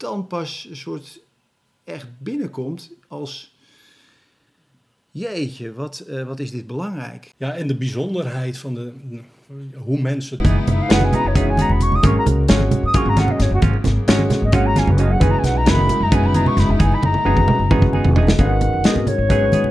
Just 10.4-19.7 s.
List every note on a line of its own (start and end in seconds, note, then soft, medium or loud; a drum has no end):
10.40 12.01 G#3 medium
10.40 12.01 B3 medium
10.40 12.01 D#4 medium
10.40 12.01 E4 medium
10.44 10.55 F#1 loud
10.44 10.58 E3 medium
10.44 10.58 B3 medium
10.44 10.59 D#4 medium
10.44 10.59 G#4 loud
10.44 kick medium
10.44 closed hi-hat medium
10.44 high conga medium
10.44 low conga soft
10.67 10.78 F#1 loud
10.67 10.83 E5 medium
10.67 closed hi-hat medium
10.67 low conga medium
10.82 10.93 F5 medium
10.89 11.12 F#1 medium
10.89 11.04 E3 medium
10.89 11.20 G#3 medium
10.89 11.04 B3 medium
10.89 11.20 C#4 medium
10.89 11.04 D#4 medium
10.89 11.20 F#4 medium
10.89 11.04 G#4 medium
10.89 11.20 B4 medium
10.89 11.06 F#5 loud
10.89 snare loud
10.89 closed hi-hat medium
10.89 low conga soft
11.01 11.16 G#5 medium
11.01 high conga medium
11.13 11.27 B3 soft
11.13 11.27 D#4 soft
11.13 11.27 G#4 soft
11.13 11.29 A#5 loud
11.13 closed hi-hat soft
11.13 low conga medium
11.24 11.67 F#1 medium
11.24 11.39 C#5 medium
11.24 low conga soft
11.35 11.49 E3 medium
11.35 11.96 G#3 medium
11.35 11.49 B3 medium
11.35 11.96 C#4 medium
11.35 11.49 D#4 medium
11.35 11.96 F#4 medium
11.35 11.49 G#4 medium
11.35 11.96 C#5 medium
11.35 11.51 E5 medium
11.35 kick medium
11.35 closed hi-hat medium
11.49 11.63 G#5 medium
11.57 11.73 B3 soft
11.57 11.73 D#4 soft
11.57 11.72 G#4 soft
11.57 closed hi-hat medium
11.57 high conga medium
11.62 11.73 A#5 medium
11.69 12.02 E1 medium
11.69 11.84 B5 medium
11.69 high conga medium
11.80 11.97 C#6 medium
11.80 closed hi-hat medium
11.80 low conga medium
11.92 12.08 D#6 medium
11.92 low conga medium
12.03 12.14 G#1 loud
12.03 15.19 C#3 medium
12.03 12.17 F#3 medium
12.03 15.19 F#3 medium
12.03 12.40 G#3 medium
12.03 12.18 A#3 medium
12.03 15.19 A#3 medium
12.03 12.40 C#4 medium
12.03 12.18 C#4 medium
12.03 12.18 F4 medium
12.03 12.40 F#4 medium
12.03 12.40 A#4 medium
12.03 12.16 C#6 medium
12.03 kick loud
12.03 closed hi-hat medium
12.03 high conga medium
12.18 12.24 A#5 medium
12.26 12.48 C#2 medium
12.26 closed hi-hat medium
12.26 low conga medium
12.48 12.71 G#1 medium
12.48 12.63 F#3 medium
12.48 12.79 G#3 medium
12.48 12.63 A#3 medium
12.48 12.79 C#4 medium
12.48 12.63 C#4 medium
12.48 12.63 F4 medium
12.48 12.80 F#4 medium
12.48 12.79 C#5 medium
12.48 snare loud
12.48 closed hi-hat loud
12.60 high conga medium
12.71 closed hi-hat medium
12.71 low conga medium
12.83 13.05 G#2 medium
12.83 12.99 D#6 medium
12.94 13.08 F#3 medium
12.94 13.56 G#3 medium
12.94 13.08 A#3 medium
12.94 13.56 C#4 medium
12.94 13.09 C#4 medium
12.94 13.09 F4 loud
12.94 13.56 F#4 medium
12.94 13.56 G#4 medium
12.94 13.11 C#6 medium
12.94 kick loud
12.94 closed hi-hat medium
13.05 13.27 G#1 medium
13.05 13.21 A#5 loud
13.17 13.31 A#3 soft
13.17 13.31 C#4 soft
13.17 13.31 F4 medium
13.17 13.33 F#5 medium
13.17 snare soft
13.17 closed hi-hat medium
13.17 high conga medium
13.28 13.44 D#5 medium
13.28 low conga medium
13.39 13.50 G#1 loud
13.39 13.52 C#5 medium
13.39 snare soft
13.39 closed hi-hat medium
13.51 13.62 F#1 medium
13.51 13.60 F#4 medium
13.62 13.73 G#1 medium
13.62 13.76 F#3 medium
13.62 13.76 A#3 medium
13.62 13.76 C#4 medium
13.62 13.77 F4 medium
13.62 kick loud
13.62 closed hi-hat medium
13.62 high conga medium
13.73 low conga soft
13.84 13.96 G#1 loud
13.84 snare soft
13.84 closed hi-hat medium
13.84 low conga medium
14.08 14.30 G#1 medium
14.08 14.22 F#3 medium
14.08 14.38 G#3 medium
14.08 14.22 A#3 medium
14.08 14.38 C#4 medium
14.08 14.22 C#4 medium
14.08 14.22 F4 medium
14.08 14.39 F#4 medium
14.08 14.39 C#5 medium
14.08 snare loud
14.08 closed hi-hat medium
14.19 high conga medium
14.30 snare soft
14.30 closed hi-hat medium
14.30 low conga medium
14.42 14.85 G#1 medium
14.42 14.55 D#5 medium
14.52 14.67 F#3 medium
14.52 15.14 G#3 medium
14.52 14.67 A#3 medium
14.52 15.14 C#4 medium
14.52 14.67 C#4 medium
14.52 14.67 F4 medium
14.52 15.14 F#4 medium
14.52 15.14 C#5 medium
14.52 14.68 F#5 medium
14.52 kick loud
14.52 closed hi-hat medium
14.66 14.80 A#5 loud
14.76 14.90 A#3 soft
14.76 14.90 C#4 soft
14.76 14.90 F4 medium
14.76 14.91 G#5 medium
14.76 snare soft
14.76 closed hi-hat medium
14.76 high conga medium
14.87 15.20 F#1 medium
14.87 15.01 B4 soft
14.87 low conga medium
14.98 15.12 F#3 medium
14.98 15.13 A#3 medium
14.98 15.13 C#4 medium
14.98 15.13 F4 soft
14.98 15.13 D#5 medium
14.98 closed hi-hat medium
15.11 15.24 F#5 medium
15.20 15.32 F#1 medium
15.20 18.37 B2 medium
15.20 15.35 E3 medium
15.20 15.57 G#3 medium
15.20 18.36 G#3 medium
15.20 15.35 B3 medium
15.20 15.57 C#4 medium
15.20 15.35 D#4 medium
15.20 18.37 D#4 medium
15.20 18.37 E4 medium
15.20 15.57 F#4 medium
15.20 15.35 G#4 medium
15.20 15.57 B4 medium
15.20 15.32 G#5 medium
15.20 kick loud
15.20 closed hi-hat medium
15.20 high conga medium
15.31 15.40 A#5 loud
15.39 15.46 G#5 medium
15.44 15.65 B1 medium
15.44 15.59 F#5 medium
15.44 snare soft
15.44 closed hi-hat medium
15.44 low conga medium
15.57 15.71 A#5 medium
15.65 15.88 F#1 medium
15.65 15.81 E3 medium
15.65 15.97 G#3 medium
15.65 15.97 A#3 medium
15.65 15.81 B3 medium
15.65 15.97 C#4 medium
15.65 15.81 D#4 medium
15.65 15.97 F#4 medium
15.65 15.81 G#4 medium
15.65 16.05 B5 loud
15.65 snare loud
15.65 closed hi-hat medium
15.77 high conga medium
15.89 closed hi-hat medium
15.89 low conga medium
16.00 16.22 F#2 medium
16.00 16.16 A#5 medium
16.11 16.26 E3 medium
16.11 16.73 G#3 medium
16.11 16.26 B3 medium
16.11 16.73 C#4 medium
16.11 16.26 D#4 medium
16.11 16.73 F#4 medium
16.11 16.26 G#4 medium
16.11 16.73 B4 medium
16.11 16.27 G#5 medium
16.11 kick loud
16.11 closed hi-hat medium
16.23 16.45 F#1 medium
16.23 16.37 B5 loud
16.34 16.49 B3 soft
16.34 16.49 D#4 medium
16.34 16.49 G#4 medium
16.34 16.49 A#5 medium
16.34 closed hi-hat medium
16.34 high conga medium
16.46 16.61 C#6 medium
16.46 low conga medium
16.57 16.68 F#1 loud
16.57 16.72 B5 medium
16.57 snare soft
16.57 closed hi-hat medium
16.69 16.79 E1 medium
16.69 16.82 E5 medium
16.79 16.91 F#1 medium
16.79 16.94 E3 medium
16.79 16.94 B3 medium
16.79 16.94 D#4 medium
16.79 16.94 G#4 medium
16.79 16.96 G#5 loud
16.79 kick medium
16.79 closed hi-hat medium
16.79 high conga medium
16.92 17.07 B5 loud
16.92 low conga soft
17.02 17.14 F#1 loud
17.02 17.95 A#5 medium
17.02 high tom medium
17.02 low conga medium
17.14 high tom medium
17.25 17.47 F#1 medium
17.25 17.39 E3 medium
17.25 17.56 G#3 medium
17.25 17.40 B3 medium
17.25 17.56 C#4 medium
17.25 17.40 D#4 medium
17.25 17.56 F#4 medium
17.25 17.40 G#4 medium
17.25 17.56 B4 medium
17.25 low conga soft
17.37 kick medium
17.37 high conga medium
17.48 mid tom medium
17.48 low conga medium
17.59 18.03 F#1 medium
17.59 low conga soft
17.71 17.85 E3 medium
17.71 18.32 G#3 medium
17.71 17.85 B3 loud
17.71 18.32 C#4 medium
17.71 17.85 D#4 loud
17.71 18.32 F#4 medium
17.71 17.85 G#4 loud
17.71 18.32 B4 medium
17.71 kick loud
17.71 mid tom medium
17.82 kick medium
17.82 high conga medium
17.93 18.09 B3 soft
17.93 18.08 D#4 medium
17.93 18.08 G#4 medium
17.93 18.15 G#5 medium
17.93 high conga medium
18.04 18.37 E1 medium
18.04 floor tom medium
18.04 high conga medium
18.16 18.31 E3 medium
18.16 18.31 B3 medium
18.16 18.31 D#4 medium
18.16 18.31 G#4 medium
18.16 18.38 D#5 medium
18.16 floor tom medium
18.16 low conga medium
18.27 snare loud
18.27 low conga medium
18.39 18.71 G#1 medium
18.39 18.88 D#3 medium
18.39 18.53 F#3 medium
18.39 18.76 G#3 medium
18.39 18.53 B3 medium
18.39 18.76 C#4 medium
18.39 18.54 D#4 medium
18.39 18.76 F#4 medium
18.39 18.54 G#4 medium
18.39 18.76 B4 medium
18.39 18.87 F#5 medium
18.39 kick medium
18.39 closed hi-hat medium
18.39 high conga medium
18.39 low conga soft
18.50 low conga soft
18.61 closed hi-hat medium
18.61 low conga medium
18.73 18.84 F#1 medium
18.73 low conga soft
18.84 19.10 B2 medium
18.84 18.99 F#3 medium
18.84 19.15 G#3 medium
18.84 18.99 B3 medium
18.84 19.15 C#4 medium
18.84 18.99 D#4 medium
18.84 19.15 F#4 medium
18.84 18.99 G#4 medium
18.84 19.15 A#4 medium
18.84 19.09 D#5 medium
18.84 snare loud
18.84 closed hi-hat medium
18.96 19.18 G#1 medium
18.96 high conga medium
19.07 19.70 G#2 medium
19.07 19.70 C#5 medium
19.07 closed hi-hat medium
19.07 low conga medium
19.18 19.51 G#1 medium
19.29 19.44 F#3 medium
19.29 19.70 G#3 medium
19.29 19.45 B3 medium
19.29 19.70 C#4 medium
19.29 19.45 D#4 medium
19.29 19.70 F#4 medium
19.29 19.45 G#4 medium
19.29 19.70 B4 medium
19.29 kick medium
19.29 closed hi-hat medium
19.41 low conga soft
19.52 19.64 G#2 medium
19.52 19.68 B3 soft
19.52 19.67 D#4 soft
19.52 19.67 G#4 soft
19.52 closed hi-hat medium
19.52 high conga medium
19.64 muted upright bass stroke soft
19.64 low conga medium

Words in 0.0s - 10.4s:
dan pas een soort echt binnenkomt als... Jeetje, wat, eh, wat is dit belangrijk? Ja, en de bijzonderheid van de, hoe mensen